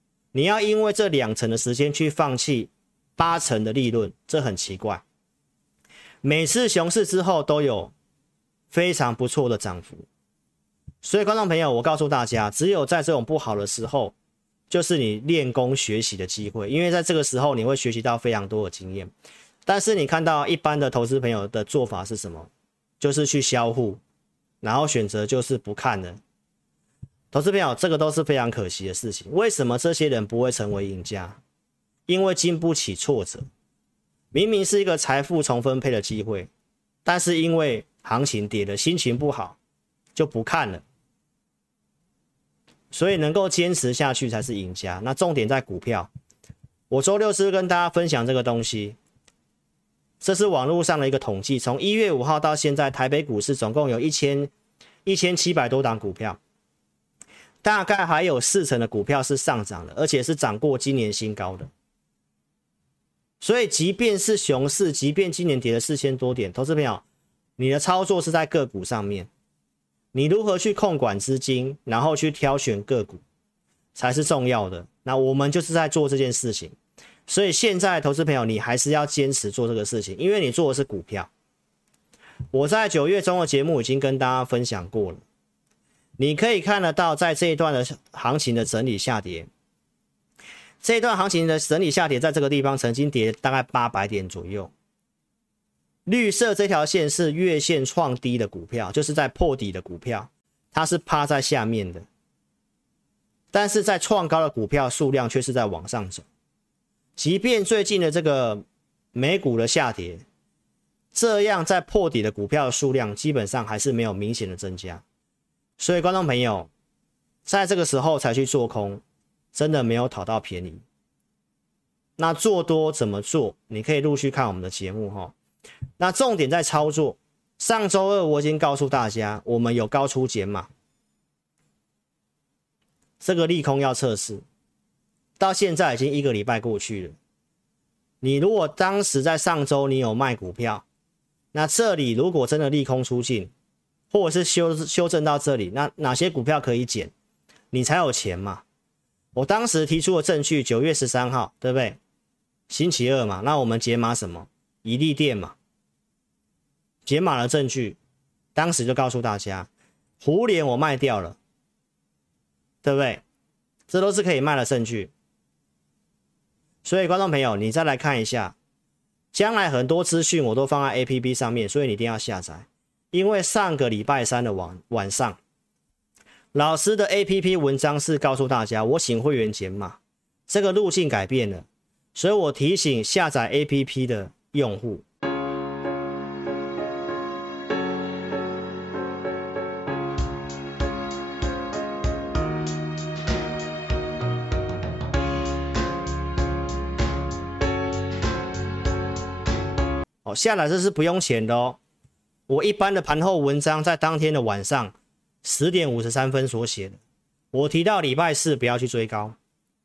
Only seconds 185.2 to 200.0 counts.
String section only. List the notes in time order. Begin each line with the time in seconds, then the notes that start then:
185.23 G#3 C#4 F4 C#5
187.70 A3 F#4
189.87 G#3 C#4 F4 C#5
192.35 A#3 D#4 F#4 D#5
195.14 F3 G#3 C#4 F4
197.61 F#3 A3 F#4
199.77 F3 G#3 F4